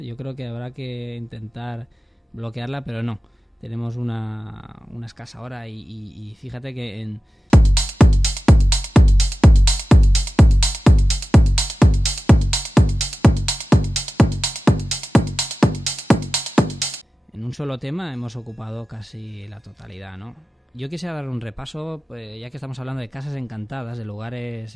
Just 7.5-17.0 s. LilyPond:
\new DrumStaff \with { instrumentName = "Drums" } \drummode { \time 4/4 \tempo 4 = 126 <hh bd>16 hh16 hho16 hh16 <hh bd>16 hh16 hho16 hh16 <hh bd>16 hh16 hho16 hh16 <hh bd>16 hh16 hho16 hh16 | <hh bd>16 hh16 hho16 hh16 <hh bd>16 hh16 hho16 hh16 <hh bd>16 hh16 hho16 hh16 <hh bd>16 hh16 hho16 hh16 | <hh bd>16 hh16 hho16 hh16 <hh bd>16 hh16 hho16 hh16 <hh bd>16 hh16 hho16 hh16 <hh bd>16 hh16 hho16 hh16 | <hh bd>16 hh16 hho16 hh16 <hh bd>16 hh16 hho16 hh16 <hh bd>16 hh16 hho16 hh16 <hh bd>16 hh16 hho16 hh16 |
<hh bd>16 hh16 hho16 hh16 <hh bd>16 hh16 hho16 hh16 <hh bd>16 hh16 hho16 hh16 <hh bd>16 hh16 hho16 hh16 | }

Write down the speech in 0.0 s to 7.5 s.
Yo creo que habrá que intentar bloquearla, pero no. Tenemos una, una escasa hora y, fíjate que en,